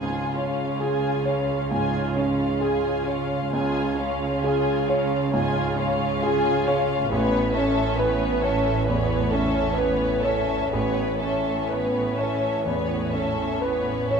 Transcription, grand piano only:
0.00 1.68 C#2 soft
0.36 1.08 C#4 soft
0.80 1.53 G#4 soft
1.25 1.98 C#5 soft
1.71 2.44 G#2 soft
2.17 2.89 C#4 soft
2.61 3.34 G#4 soft
3.07 3.80 C#5 soft
3.53 5.30 C#2 soft
3.98 4.71 C#4 soft
4.44 5.16 G#4 soft
4.89 5.61 C#5 soft
5.34 6.05 G#2 soft
5.79 6.49 C#4 soft
6.23 6.93 G#4 soft
6.68 7.11 C#5 soft
7.12 8.84 A1 soft
7.56 8.26 C#4 soft
7.99 8.70 B4 soft
8.44 9.15 C#5 soft
8.88 9.60 E2 soft
9.33 10.06 C#4 soft
9.78 10.54 B4 soft
10.24 11.02 C#5 soft
10.73 12.62 A1 soft
11.22 11.99 C#4 soft
11.70 12.46 B4 soft
12.19 12.95 C#5 soft
12.66 13.42 E2 soft
13.14 13.90 C#4 soft
13.62 14.19 B4 soft
14.11 14.19 C#5 soft

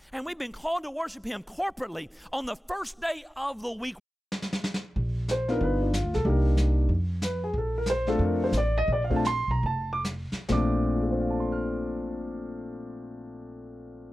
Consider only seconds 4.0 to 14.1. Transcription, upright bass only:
4.96 5.57 A#1 medium
5.60 6.00 G1 medium
6.04 6.13 D2 medium
6.15 6.24 B1 medium
6.25 6.86 C2 medium
6.89 7.50 F2 medium
7.53 8.16 A#1 medium
8.19 8.50 F2 medium
8.52 8.85 A1 medium
8.88 9.44 A#1 medium
9.48 9.62 B1 medium
9.63 10.28 F1 medium
10.32 muted upright bass stroke soft
10.49 14.12 A#1 medium

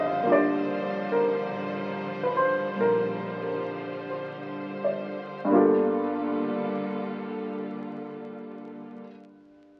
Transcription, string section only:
0.00 5.46 D3 medium
0.00 5.48 F3 medium
0.00 5.48 G3 medium
0.00 5.48 F4 medium
0.00 5.47 C5 medium
5.50 9.02 D3 medium
5.50 9.01 G3 medium
5.50 9.01 A#3 soft
5.50 9.02 F4 medium
5.50 9.03 A4 medium

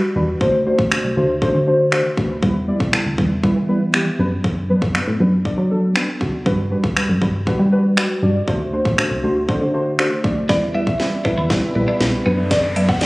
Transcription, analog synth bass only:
0.16 0.35 E2 medium
0.41 0.70 D2 loud
0.79 0.98 A1 medium
1.04 1.14 C2 medium
1.17 1.46 D2 medium
1.54 2.03 D3 loud
2.17 2.37 D2 medium
2.43 2.72 E2 loud
2.80 3.00 B1 medium
3.06 3.15 D2 medium
3.18 3.47 E2 medium
3.56 4.05 E3 loud
4.19 4.38 F#2 medium
4.44 4.73 F#2 loud
4.82 5.01 F#2 medium
5.07 5.17 A2 medium
5.20 5.49 F#2 medium
5.58 6.06 F#3 loud
6.21 6.40 D2 medium
6.46 6.75 G2 loud
6.84 7.03 D2 medium
7.09 7.19 F#2 medium
7.22 7.51 G2 medium
7.59 8.08 G3 loud
8.22 8.42 G2 medium
8.48 8.77 D2 loud
8.85 9.05 A1 medium
9.11 9.20 C2 medium
9.23 9.52 D2 medium
9.61 10.10 D3 loud
10.24 10.44 B1 medium
10.49 11.08 E2 loud
11.25 11.35 E3 loud
11.38 11.57 E2 medium
11.75 11.85 B1 medium
12.01 12.20 B1 loud
12.26 13.03 F#2 medium

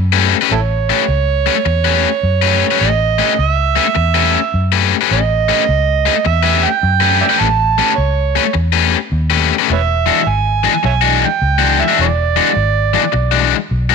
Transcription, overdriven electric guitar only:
0.13 0.35 A3 medium
0.13 0.35 C#4 medium
0.13 0.35 G4 loud
0.13 0.35 B4 loud
0.41 0.51 A3 medium
0.41 0.51 C#4 medium
0.41 0.51 G4 medium
0.41 0.51 B4 loud
0.90 1.02 A3 medium
0.90 1.02 C#4 medium
0.90 1.02 G4 medium
0.90 1.02 B4 medium
1.46 1.56 A3 medium
1.46 1.55 C#4 medium
1.46 1.55 G4 medium
1.46 1.55 B4 medium
1.56 muted overdriven electric guitar stroke medium
1.66 muted overdriven electric guitar stroke soft
1.85 2.08 A3 medium
1.85 2.08 C#4 medium
1.85 2.07 G4 medium
1.85 2.07 B4 medium
2.42 2.65 A3 medium
2.42 2.65 C#4 medium
2.42 2.65 G4 medium
2.42 2.64 B4 medium
2.71 2.87 A3 medium
2.71 2.87 C#4 medium
2.71 2.86 G4 medium
2.71 2.86 B4 medium
3.19 3.31 A3 medium
3.19 3.32 C#4 medium
3.19 3.32 G4 medium
3.19 3.32 B4 medium
3.76 3.86 A3 medium
3.76 3.86 C#4 medium
3.76 3.86 G4 medium
3.76 3.85 B4 medium
3.86 muted overdriven electric guitar stroke medium
3.95 muted overdriven electric guitar stroke soft
4.14 4.38 A3 medium
4.14 4.37 C#4 medium
4.14 4.37 G4 medium
4.14 4.37 B4 loud
4.72 4.95 A3 medium
4.72 4.95 C#4 medium
4.72 4.95 G4 medium
4.72 4.94 B4 loud
5.01 5.17 A3 medium
5.01 5.17 C#4 medium
5.01 5.16 G4 medium
5.01 5.16 B4 medium
5.49 5.61 A3 medium
5.49 5.61 C#4 medium
5.49 5.62 G4 medium
5.49 5.62 B4 medium
6.06 6.16 A3 medium
6.06 6.15 C#4 medium
6.06 6.14 G4 medium
6.06 6.14 B4 medium
6.15 muted overdriven electric guitar stroke soft
6.25 muted overdriven electric guitar stroke soft
6.43 6.67 A3 medium
6.43 6.66 C#4 medium
6.43 6.66 G4 medium
6.43 6.66 B4 medium
7.00 7.24 A3 medium
7.00 7.24 C#4 medium
7.00 7.24 G4 medium
7.00 7.23 B4 loud
7.29 7.46 A3 medium
7.29 7.46 C#4 medium
7.29 7.46 G4 medium
7.29 7.45 B4 medium
7.78 7.91 A3 medium
7.78 7.91 C#4 medium
7.78 7.91 G4 medium
7.78 7.91 B4 medium
8.36 8.45 A3 medium
8.36 8.44 C#4 medium
8.36 8.44 G4 medium
8.36 8.43 B4 medium
8.44 muted overdriven electric guitar stroke soft
8.54 muted overdriven electric guitar stroke soft
8.73 8.96 A3 medium
8.73 8.96 C#4 medium
8.73 8.96 G4 medium
8.73 8.95 B4 medium
9.30 9.53 A3 medium
9.30 9.53 C#4 medium
9.30 9.53 G4 loud
9.30 9.53 B4 medium
9.59 9.69 A3 medium
9.59 9.69 C#4 medium
9.59 9.69 G4 medium
9.59 9.69 B4 medium
10.06 10.19 E3 medium
10.06 10.20 G#3 medium
10.06 10.20 D4 medium
10.06 10.20 F#4 medium
10.64 10.74 E3 medium
10.64 10.73 G#3 medium
10.64 10.73 D4 medium
10.64 10.72 F#4 medium
10.73 muted overdriven electric guitar stroke soft
10.83 muted overdriven electric guitar stroke soft
11.01 11.25 E3 medium
11.01 11.25 G#3 medium
11.01 11.25 D4 medium
11.01 11.24 F#4 medium
11.58 11.82 E3 medium
11.58 11.82 G#3 medium
11.58 11.82 D4 medium
11.58 11.82 F#4 medium
11.88 12.05 E3 medium
11.88 12.04 G#3 medium
11.88 12.04 D4 medium
11.88 12.04 F#4 medium
12.36 12.49 E3 medium
12.36 12.49 G#3 medium
12.36 12.49 D4 medium
12.36 12.49 F#4 medium
12.94 13.03 E3 medium
12.94 13.03 G#3 medium
12.94 13.03 D4 medium
12.94 13.02 F#4 medium
13.03 muted overdriven electric guitar stroke medium
13.12 muted overdriven electric guitar stroke soft
13.31 13.55 E3 medium
13.31 13.55 G#3 medium
13.31 13.54 D4 medium
13.31 13.54 F#4 loud
13.90 13.94 E3 medium
13.90 13.94 G#3 medium
13.90 13.94 D4 medium
13.90 13.94 F#4 medium

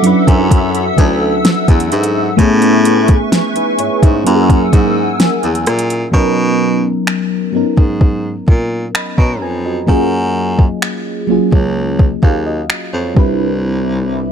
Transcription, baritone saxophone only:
0.04 0.14 F#2 soft
0.28 0.87 F#2 loud
0.98 1.37 D2 loud
1.68 1.88 E2 medium
1.92 2.31 G#2 medium
2.39 3.17 A2 loud
3.79 3.89 G#2 medium
4.03 4.22 G#2 medium
4.26 4.65 F#2 loud
4.73 5.12 G#2 loud
5.43 5.63 E2 medium
5.67 6.06 A#2 medium
6.13 6.92 B2 loud
7.54 7.64 G#2 soft
7.77 8.37 G#2 medium
8.48 8.87 A#2 medium
9.18 9.43 B2 medium
9.41 9.81 F2 medium
9.88 10.67 F#2 loud
11.29 11.38 C#2 soft
11.52 12.12 C#2 medium
12.23 12.62 D#2 medium
12.93 13.13 F2 medium
13.16 14.31 C2 loud

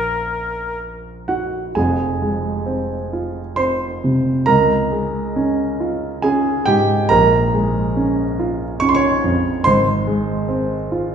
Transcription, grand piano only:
0.00 1.69 A#1 soft
0.00 1.70 A#3 soft
0.00 1.70 C#4 soft
0.00 1.71 F4 soft
1.28 1.72 F#4 medium
1.28 1.75 F#5 medium
1.75 4.43 F1 medium
1.75 4.43 F2 medium
1.75 3.54 G#4 medium
1.75 3.58 G#5 medium
2.22 2.94 G#3 medium
2.66 3.40 C4 medium
3.13 3.85 F4 medium
3.56 4.29 C4 medium
3.56 4.42 C5 medium
3.56 4.46 C6 medium
4.04 4.47 C3 medium
4.46 7.07 C#2 medium
4.46 6.20 A#4 medium
4.46 6.23 A#5 loud
4.92 5.63 G#3 medium
5.36 6.06 C#4 medium
5.80 6.50 F4 medium
6.22 6.94 C#4 medium
6.22 6.64 G#4 medium
6.22 6.67 G#5 medium
6.66 7.11 G#2 medium
6.66 7.08 G4 medium
6.66 7.10 G5 loud
7.09 9.61 A#1 medium
7.09 8.77 A#4 medium
7.09 8.80 A#5 loud
7.54 8.22 G#3 medium
7.96 8.64 C#4 medium
8.39 9.07 F4 medium
8.80 9.48 C#4 medium
8.80 8.88 C#6 loud
8.89 8.96 C6 medium
8.95 9.61 C#5 medium
8.95 9.64 C#6 loud
9.24 9.65 F2 medium
9.64 11.14 G#1 medium
9.64 11.14 C5 medium
9.64 11.14 C6 loud
10.07 10.74 G#3 medium
10.48 11.14 C4 medium
10.92 11.14 F4 medium

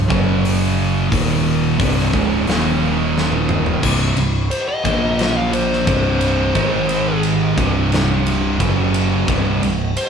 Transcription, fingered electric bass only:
0.10 1.08 F#1 loud
1.12 1.76 D#1 loud
1.80 2.11 C1 loud
2.14 2.45 C#1 loud
2.49 3.80 D#1 loud
3.83 4.15 C1 loud
4.17 4.49 C1 medium
4.85 5.83 A#1 loud
5.88 6.52 C1 loud
6.56 7.54 G#1 medium
7.58 8.56 C1 loud
8.60 9.24 F#1 loud
9.28 9.60 C1 loud
9.63 9.94 C1 medium

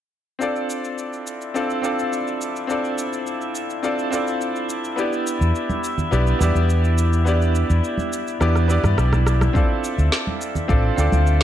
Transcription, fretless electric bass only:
5.41 5.50 E2 medium
6.12 6.32 B1 medium
6.41 6.51 E2 medium
6.55 7.62 E2 medium
7.70 7.79 E2 medium
8.41 8.77 E2 medium
8.84 8.93 G2 medium
8.97 9.48 B1 medium
9.98 10.08 D2 medium
10.69 10.89 A1 medium
10.98 11.08 D2 medium
11.12 11.43 D2 medium

